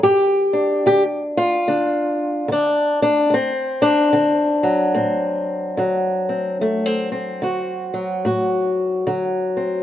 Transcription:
0.03 G2 G4
0.53 D4
0.86 D3 G4
1.37 F4
1.68 D3 D4
2.48 D3 D4
3.02 D4
3.30 D2 C4
3.82 D4
4.13 D3 C4
4.63 F#3
4.94 A2 C4
5.77 D3 F#3
6.29 C4
6.61 D2 A3
6.86 C4
7.12 C4
7.42 D3 F#4
7.94 F#3
8.25 A2 F#4
9.07 D3 F#3
9.57 C4

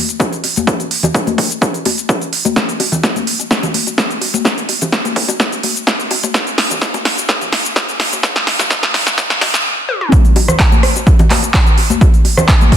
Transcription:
0.09 closed hi-hat, shaker
0.20 kick, closed hi-hat, high bongo, shaker
0.33 closed hi-hat, shaker
0.44 open hi-hat, high bongo
0.56 closed hi-hat, high conga, shaker
0.67 kick, closed hi-hat, shaker
0.80 closed hi-hat, high bongo, shaker
0.91 open hi-hat
1.03 closed hi-hat, high bongo, low conga, shaker
1.15 kick, closed hi-hat, shaker
1.27 closed hi-hat, high bongo, high conga, shaker
1.38 kick, open hi-hat
1.51 closed hi-hat, shaker
1.61 kick, closed hi-hat, high bongo, shaker
1.74 closed hi-hat, shaker
1.85 open hi-hat, high bongo, high conga
1.98 closed hi-hat, shaker
2.09 kick, closed hi-hat, high bongo, shaker
2.21 closed hi-hat, shaker
2.33 open hi-hat
2.45 closed hi-hat, high bongo, high conga, shaker
2.56 kick, snare, closed hi-hat, high bongo, shaker
2.69 closed hi-hat, shaker
2.80 open hi-hat, high bongo
2.92 closed hi-hat, low conga, shaker
3.03 kick, snare, closed hi-hat, high bongo, shaker
3.16 closed hi-hat, high conga, shaker
3.27 open hi-hat
3.39 closed hi-hat, high bongo, shaker
3.51 kick, snare, closed hi-hat, shaker
3.63 closed hi-hat, high bongo, low conga, shaker
3.74 open hi-hat, high conga
3.87 closed hi-hat, high bongo, shaker
3.98 kick, snare, closed hi-hat, shaker
4.10 closed hi-hat, shaker
4.21 open hi-hat, high bongo
4.34 closed hi-hat, high conga, shaker
4.45 kick, snare, closed hi-hat, high bongo, shaker
4.58 closed hi-hat, shaker
4.69 open hi-hat, high bongo
4.81 closed hi-hat, low conga, shaker
4.92 kick, snare, closed hi-hat, shaker
5.05 closed hi-hat, high bongo, high conga, shaker
5.16 kick, open hi-hat
5.28 closed hi-hat, high bongo, shaker
5.40 kick, snare, closed hi-hat, shaker
5.52 closed hi-hat, high bongo, shaker
5.63 open hi-hat, high conga
5.76 closed hi-hat, shaker
5.87 kick, snare, closed hi-hat, high bongo, shaker
6.00 closed hi-hat, shaker
6.11 open hi-hat, high bongo
6.23 closed hi-hat, high conga, shaker
6.34 kick, snare, closed hi-hat, high bongo, shaker
6.47 closed hi-hat, shaker
6.58 snare, open hi-hat
6.70 closed hi-hat, high bongo, low conga, shaker
6.81 kick, snare, closed hi-hat, shaker
6.94 closed hi-hat, high bongo, high conga, shaker
7.05 snare, open hi-hat
7.18 closed hi-hat, high bongo, shaker
7.29 kick, snare, closed hi-hat, shaker
7.41 closed hi-hat, low conga, shaker
7.52 snare, open hi-hat, high bongo, high conga
7.65 closed hi-hat, shaker
7.76 kick, snare, closed hi-hat, high bongo, shaker
7.89 closed hi-hat, shaker
8.00 snare, open hi-hat, high bongo
8.12 closed hi-hat, high conga, shaker
8.23 kick, snare, closed hi-hat, shaker
8.35 snare, closed hi-hat, high bongo, shaker
8.47 snare, open hi-hat
8.59 snare, high bongo, low conga, shaker
8.70 kick, snare, closed hi-hat, shaker
8.83 snare, closed hi-hat, high bongo, high conga, shaker
8.94 kick, snare, open hi-hat
9.07 snare, shaker
9.18 kick, snare, closed hi-hat, high bongo, shaker
9.30 snare, closed hi-hat, shaker
9.41 snare, open hi-hat, high bongo, high conga
9.54 snare, shaker
9.89 high tom
10.01 mid tom
10.12 kick, closed hi-hat, high bongo, shaker
10.25 closed hi-hat, shaker
10.36 open hi-hat, high bongo
10.48 cross-stick, closed hi-hat, low conga, shaker
10.59 kick, clap, closed hi-hat, high bongo, shaker
10.72 closed hi-hat, high conga, shaker
10.83 cross-stick, open hi-hat
10.96 closed hi-hat, high bongo, shaker
11.07 kick, closed hi-hat, shaker
11.19 closed hi-hat, high bongo, low conga, shaker
11.30 clap, open hi-hat, high conga
11.43 closed hi-hat, high bongo, shaker
11.54 kick, clap, closed hi-hat, shaker
11.66 closed hi-hat, shaker
11.78 open hi-hat, high bongo
11.90 closed hi-hat, high conga, shaker
12.01 kick, closed hi-hat, high bongo, shaker
12.14 closed hi-hat, shaker
12.25 open hi-hat, high bongo
12.37 cross-stick, closed hi-hat, low conga, shaker
12.48 kick, clap, closed hi-hat, shaker
12.61 closed hi-hat, high bongo, high conga, shaker
12.72 kick, open hi-hat

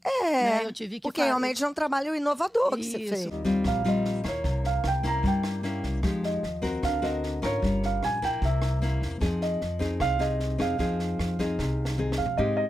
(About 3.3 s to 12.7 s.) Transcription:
Already playing: D#2 D#3 G3 C4 F4 D#5
3.45 G3 C4 F4, kick, snare
3.64 A#1 A#2 F5, kick, cross-stick, snare
3.85 G3 C4 F4 D#5, snare
4.05 snare
4.24 D#2 A#3 E4, kick, cross-stick, snare
4.28 C#5
4.44 C2 C3, kick, snare
4.64 F5, snare
4.84 C2 G5, cross-stick, snare
5.03 A#3 C#4 E4 A#5, kick, snare
5.23 G2 G3, kick, snare
5.27 G5
5.43 cross-stick, snare
5.63 A#3 C#4 E4, snare
5.83 C2, kick, snare
6.03 F2 F3 G#3 D#4 G4, kick, cross-stick, snare
6.23 D#5, snare
6.43 D#2, snare
6.62 C4 F#4 A#4, kick, snare
6.83 D2 D3 F5, kick, cross-stick, snare
7.02 C4 F#4 A#4 D#5, snare
7.23 snare
7.42 G#1 C#4 F4 A#4 C#5, kick, cross-stick, snare
7.62 G1 G3, kick, snare
7.83 F5, snare
8.03 A#1 G#5, cross-stick, snare
8.22 A#3 E4 G5, kick, snare
8.42 C2 C3 E5, kick, snare
8.62 cross-stick, snare
8.82 A#3 C#4 E4, snare
9.01 E2, kick, snare
9.21 F2 F3 C4 D#4 G#4, kick, cross-stick, snare
9.41 D#5, snare
9.61 F2, snare
9.79 C4 D#4 G#4, kick, snare
10.00 C2 C3 F5, kick, cross-stick, snare
10.19 C4 D#4 G#4 D#5, snare
10.40 snare
10.58 F2 C4 D#4 G#4 F5, kick, cross-stick, snare
10.79 F2 F3 C4 D#4 G#4, kick, snare
10.99 snare
11.19 F2, cross-stick, snare
11.39 C4 D#4 G#4, kick, snare
11.59 C2 C3, kick, snare
11.85 snare
11.98 C4 D#4 G#4, mid tom
12.12 snare
12.18 F2 F5
12.26 floor tom
12.37 G#2 G#3 C4 D#4 G4 D#5
12.57 D#5

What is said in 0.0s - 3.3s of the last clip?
É, né, Eu tive que porque fa- realmente é um trabalho inovador que você Isso.